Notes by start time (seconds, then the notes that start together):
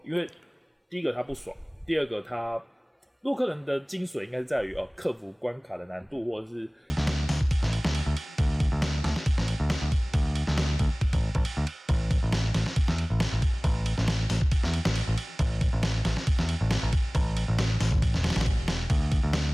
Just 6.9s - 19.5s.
6.97 D2, snare
7.07 snare, ride
7.29 D2, snare, open hi-hat
7.41 kick
7.51 kick, ride
7.62 A1, snare
7.73 ride
7.84 D2, snare
7.95 ride
8.06 D2
8.17 ride
8.38 D2, kick, ride
8.60 kick, ride
8.72 D2
8.82 snare, ride
9.04 D2, snare, ride
9.16 snare
9.26 muted picked electric bass stroke, kick, ride
9.38 A1, snare
9.48 ride
9.60 D2
9.70 snare, ride
9.82 D2
9.92 kick, ride
10.14 D2, kick, ride
10.36 ride
10.47 D2, snare
10.58 snare, ride
10.79 D2, kick, ride
11.01 kick, ride
11.13 A1, kick, ride
11.35 A1, kick, ride
11.45 ride
11.57 D2
11.67 ride
11.89 A1, kick, ride
12.11 kick, ride
12.23 A1
12.33 snare, ride
12.54 A1, snare, ride
12.66 snare
12.76 muted picked electric bass stroke, kick, ride
12.88 E2, snare
12.98 ride
13.10 A1
13.20 snare, ride
13.32 A1
13.42 kick, ride
13.64 A1, kick, ride
13.86 ride
13.98 A1, snare
14.08 snare, ride
14.30 A1, snare, open hi-hat
14.41 kick
14.51 kick, ride
14.63 E2, snare
14.73 ride
14.85 A1, snare
14.95 ride
15.07 A1
15.18 ride
15.39 A1, kick, ride
15.61 kick, ride
15.73 A1
15.83 snare, ride
16.05 A1, snare, ride
16.17 snare
16.27 muted picked electric bass stroke, kick, ride
16.39 E2, snare
16.49 ride
16.61 A1
16.71 snare, ride
16.83 A1
16.93 kick, ride
17.15 A1, kick, ride
17.37 ride
17.48 A1
17.59 snare, ride
17.80 A1, snare, open hi-hat
17.92 kick
18.02 kick, ride
18.14 E1, snare
18.24 snare, ride
18.30 snare, ride
18.36 A1, snare, ride
18.41 snare, ride
18.46 kick, ride
18.58 E1
18.68 snare, ride
18.90 D2, kick, ride
19.12 kick, ride
19.23 D2
19.33 snare, ride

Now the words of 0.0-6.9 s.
因为第一个它不爽，第二个它洛克人的精髓应该是在于哦，克服关卡的难度，或者是。